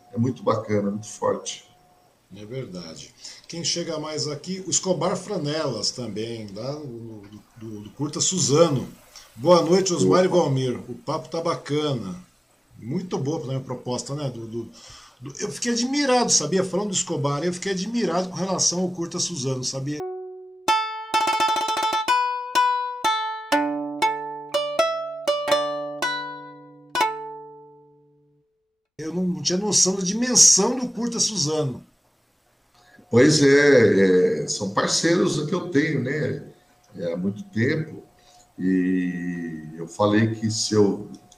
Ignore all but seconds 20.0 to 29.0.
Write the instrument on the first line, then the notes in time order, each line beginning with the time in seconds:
pipa
Already playing: F#4
20.68 A4
21.14 A4
21.20 A4
21.27 A4
21.33 A4
21.40 A4
21.48 A4
21.56 A4
21.61 A4
21.68 A4
21.77 A4
21.83 A4
21.93 A4
22.08 B4
22.55 B4
23.04 A4
23.52 D3 D4
24.02 A4
24.54 D5
24.79 E5
25.27 D5
25.48 D3 D5
26.02 B4
26.95 B4
27.01 A4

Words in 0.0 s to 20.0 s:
é muito bacana, muito forte. É verdade. Quem chega mais aqui, o Escobar Franelas também, lá do, do, do Curta Suzano. Boa noite, Osmar e Valmir. O papo tá bacana. Muito boa a proposta, né? Do, do, eu fiquei admirado, sabia? Falando do Escobar, eu fiquei admirado com relação ao Curta Suzano, sabia?